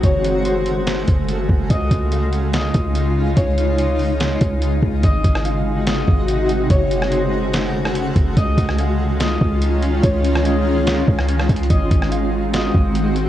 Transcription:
Already playing: G#3 F#4 D#5 F5
0.03 F#1 C#3 A3 C#5, kick, closed hi-hat
0.25 closed hi-hat
0.45 C5, closed hi-hat
0.66 closed hi-hat
0.87 snare, closed hi-hat
1.08 F#1, kick, closed hi-hat
1.28 closed hi-hat
1.49 F#1, kick
1.70 C#2 G#3 D#4 F4 D#5, kick, closed hi-hat
1.91 C#2, kick, closed hi-hat
2.12 F5, closed hi-hat
2.33 closed hi-hat
2.53 D#5, snare, closed hi-hat
2.74 C#2, kick, closed hi-hat
2.95 closed hi-hat
3.36 C#2 C#5, kick, closed hi-hat
3.58 closed hi-hat
3.78 D#5, closed hi-hat
3.99 open hi-hat
4.20 snare, closed hi-hat
4.41 C#2, kick, closed hi-hat
4.62 closed hi-hat
4.82 C#2, kick
5.03 G#1 C3 G#3 D#4 F#4 D#5, kick, closed hi-hat
5.24 G#1, kick, closed hi-hat
5.35 cross-stick
5.45 F5, closed hi-hat
5.87 D#5, snare, closed hi-hat
6.08 G#1, kick
6.28 closed hi-hat
6.49 closed hi-hat
6.70 F#1 C#3 A3 F#4 C#5, kick, closed hi-hat
6.91 closed hi-hat
7.02 cross-stick
7.12 C5, closed hi-hat
7.53 snare, closed hi-hat
7.85 cross-stick
7.95 closed hi-hat
8.16 F#1, kick, closed hi-hat
8.37 C#2 D#3 C#4 F4 D#5, kick, closed hi-hat
8.58 C#2, kick, closed hi-hat
8.69 cross-stick
8.78 F5, closed hi-hat
9.20 D#5, snare, closed hi-hat
9.41 C#2, kick
9.62 closed hi-hat
9.83 closed hi-hat
10.02 C#2 C#5, kick, closed hi-hat
10.24 closed hi-hat
10.35 cross-stick
10.45 D#5, closed hi-hat
10.87 snare, closed hi-hat
11.08 C#2, kick
11.19 cross-stick
11.28 closed hi-hat
11.39 cross-stick
11.49 C#2, kick, closed hi-hat
11.56 closed hi-hat
11.63 closed hi-hat
11.70 G#1 D#3 C4 F#4 D#5, kick, closed hi-hat
11.91 G#1, kick, closed hi-hat
12.02 cross-stick
12.11 F5, closed hi-hat
12.54 D#5, snare, closed hi-hat
12.75 G#1, kick
12.95 closed hi-hat
13.16 closed hi-hat

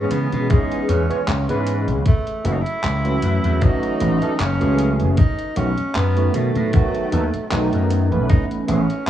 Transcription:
Already playing: E3 G#3 B3 C#4 G#4
0.11 C#3 B3, closed hi-hat
0.33 B2, closed hi-hat
0.50 E3 G#3 B3 C#4 D#4 G#4, kick, closed hi-hat
0.72 closed hi-hat
0.89 E2 C#4, closed hi-hat
1.09 E3 G#3 B3 C#4 C#5, muted slap bass stroke, closed hi-hat
1.28 C#2, clap, closed hi-hat
1.49 G#2 E3 G#3 B3 C#4 B4, closed hi-hat
1.67 closed hi-hat
1.88 C#2, closed hi-hat
2.06 A3, kick, closed hi-hat
2.27 closed hi-hat
2.44 F#1 E3 F#3 A3 C#4 E4 F#4, closed hi-hat
2.53 D#4
2.62 E4
2.66 closed hi-hat
2.84 C#2, clap, closed hi-hat
3.04 E3 F#3 A3 C#4 F#4, closed hi-hat
3.22 F#2, closed hi-hat
3.44 E2, closed hi-hat
3.61 E3 F#3 A3 C#4 D#4 F#4, kick, closed hi-hat
3.83 closed hi-hat
4.00 A1, closed hi-hat
4.21 E3 F#3 A3 C#4 A4, muted slap bass stroke, closed hi-hat
4.39 F#1 C#4, clap, closed hi-hat
4.60 C#2 E3 F#3 A3 C#4 G#4, closed hi-hat
4.78 closed hi-hat
4.99 F#1, closed hi-hat
5.17 D#4, kick, closed hi-hat
5.38 closed hi-hat
5.56 B1 D#3 F#3 A3 B3 C#4 F#4, closed hi-hat
5.77 closed hi-hat
5.95 F#2 B3, clap, closed hi-hat
6.16 D#3 F#3 A3 B3 F#4, closed hi-hat
6.34 B2 A3, closed hi-hat
6.55 A2, closed hi-hat
6.73 D#3 F#3 A3 B3 F#4, kick, closed hi-hat
6.95 closed hi-hat
7.12 D#2 D#3 F#3 A3 B3 A4, closed hi-hat
7.34 muted slap bass stroke, closed hi-hat
7.50 B1 D#3 F#3 A3 B3 D#4, clap, closed hi-hat
7.73 F#2, closed hi-hat
7.90 closed hi-hat
8.10 B1 E3 A3 B3 C#4 B4, closed hi-hat
8.29 D#4, kick, closed hi-hat
8.51 closed hi-hat
8.67 A1 E3 A3 B3 C#4 G#4, closed hi-hat
8.90 closed hi-hat

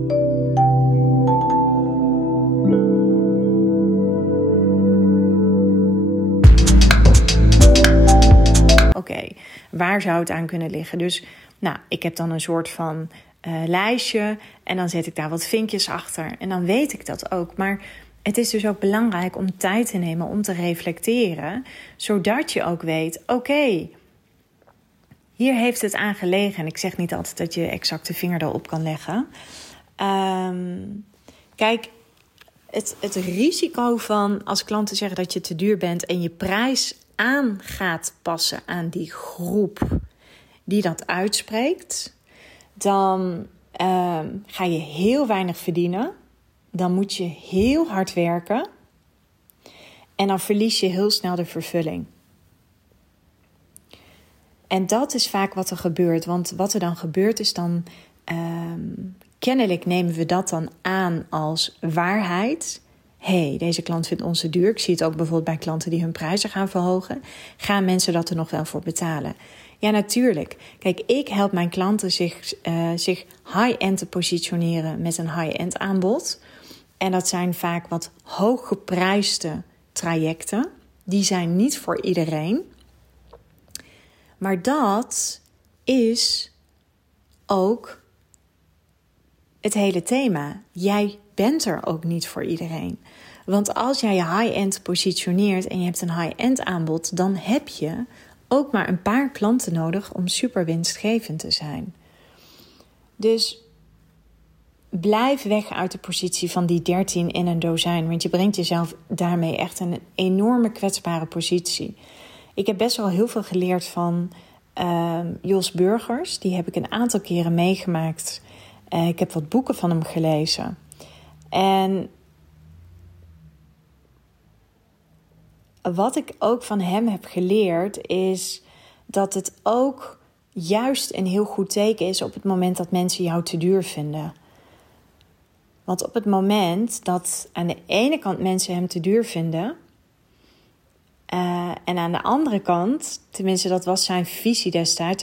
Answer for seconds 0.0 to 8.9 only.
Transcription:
Already playing: C3 C4 D4 E4 G4 B4 D5
0.10 D5
0.57 G5
0.80 E5
1.27 A5
1.41 A5
1.50 A5
2.65 G3 D4 E4
2.69 G3 D4 A4 B4
6.44 A1 A3 E4 G4 A4 C5, kick, impact
6.58 closed hi-hat
6.67 cabasa
6.81 closed hi-hat
6.91 finger snap
7.05 closed hi-hat, low bongo
7.14 kick, cabasa
7.28 closed hi-hat
7.52 closed hi-hat
7.59 C4 E4 G4 B4 D5, kick, cabasa
7.71 C4 E4, closed hi-hat
7.77 G4 D5
7.84 finger snap
8.07 G5, cabasa
8.22 closed hi-hat
8.31 A1, kick
8.46 closed hi-hat
8.55 cabasa
8.69 E5, closed hi-hat
8.78 finger snap

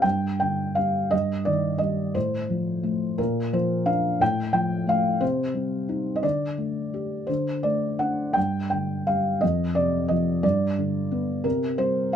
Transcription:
0.02 G2 G5
0.40 D3 G5
0.75 G3 F5
1.11 G2 D#5
1.45 D#3 D5
1.78 G3 D#5
2.15 A2 C5
2.50 F3
2.83 A3
3.18 A#2 A#4
3.53 F3 C5
3.86 D4 F5
4.20 A2 G5
4.53 F3 G5
4.87 A3 F5
5.21 C3 C5
5.55 G3
5.89 D#4
6.16 D#5
6.23 D3 D5
6.58 A3
6.94 G4
7.27 D3 C5
7.63 A3 D5
7.99 D4 F#5
8.33 G2 G5
8.70 D3 G5
9.07 G3 F5
9.41 F2 D#5
9.75 C3 D5
10.08 F3 D#5
10.43 G2 D5
10.79 D3
11.11 B3
11.44 C3 A#4
11.78 G3 C5

